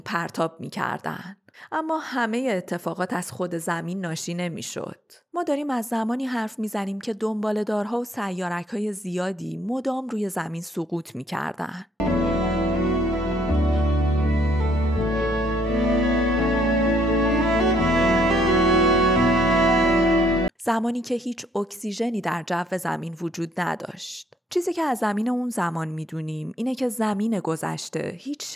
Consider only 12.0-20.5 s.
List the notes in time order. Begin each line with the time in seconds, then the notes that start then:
Already playing: E5
12.04 E1 E2 B3 E4 F#4 C#5
12.23 B4
12.29 F#3
12.40 F#5
12.52 E4
12.58 B4
12.75 F#3 E4 F#4
12.93 E5
12.99 E4
13.11 E4 B4
13.24 F#3
13.31 E5
13.48 D2 A3 D4 F#4 D5
13.67 D5
13.74 A3
13.86 F#4
13.98 F#4
14.04 D5
14.22 A3 D4 B4
14.48 F#4
14.59 A4 D5
14.72 A3
14.77 F#4
14.94 A1 A2 A3 A4 C#5 E5
15.13 C#5
15.21 A3
15.31 A5
15.45 E4
15.67 A3 B3 A4 D5
15.84 E5
15.91 E4
16.02 C#5
16.15 A3
16.37 E3 C#4 A4
16.55 A5
16.62 A3
16.72 C#5
16.85 E4
16.90 A5
17.07 A3 A4 C#5
17.25 D4 A5
17.32 E4
17.42 E4 A5
17.54 A3
17.60 F#4 C#5
17.76 E1 E2 B3 E4 F#4 C#5
17.95 B4
18.00 F#3
18.12 F#5
18.23 E4
18.29 G4 B4
18.46 F#3 E4 F#4
18.64 E5
18.70 E4
18.81 B4
18.93 F#3
19.15 B2 E4
19.33 F#5
19.38 F#3
19.50 B4
19.61 E4
19.68 F#5
19.84 F#3 E4 D5
20.02 F#5
20.07 E4
20.19 F#5
20.30 F#3
20.36 B4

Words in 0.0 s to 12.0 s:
پرتاب می‌کردند. اما همه اتفاقات از خود زمین ناشی نمی‌شد. ما داریم از زمانی حرف می‌زنیم که دنبالدارها و سیارک های زیادی مدام روی زمین سقوط می‌کردن.